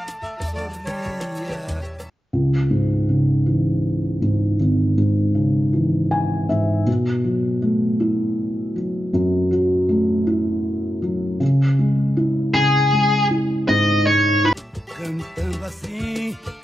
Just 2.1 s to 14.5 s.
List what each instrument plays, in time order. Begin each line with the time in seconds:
2.33 felt piano C#2
2.71 felt piano G#2
3.09 felt piano C#3
3.46 felt piano E3
4.22 felt piano G#2
4.60 felt piano G#1
4.98 felt piano G#2
5.35 felt piano C#3
5.73 felt piano E3
6.11 felt piano G#5
6.49 felt piano G#2 E5
6.87 felt piano B2
7.24 felt piano F#3
7.62 felt piano A3
8.00 felt piano E4
8.76 felt piano F#3
9.13 felt piano F#2
9.51 felt piano F#3
9.89 felt piano A3
10.27 felt piano E4
11.02 felt piano F#3
11.40 felt piano C#3
11.79 felt piano G#3
12.17 felt piano E4
12.54 felt piano C#3, lead electric guitar G#4
12.93 felt piano G#3
13.30 felt piano E4
13.68 felt piano G#2, lead electric guitar D#5
14.06 felt piano G#3, lead electric guitar C#5
14.44 felt piano E4, lead electric guitar B4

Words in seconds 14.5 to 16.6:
cantando assim.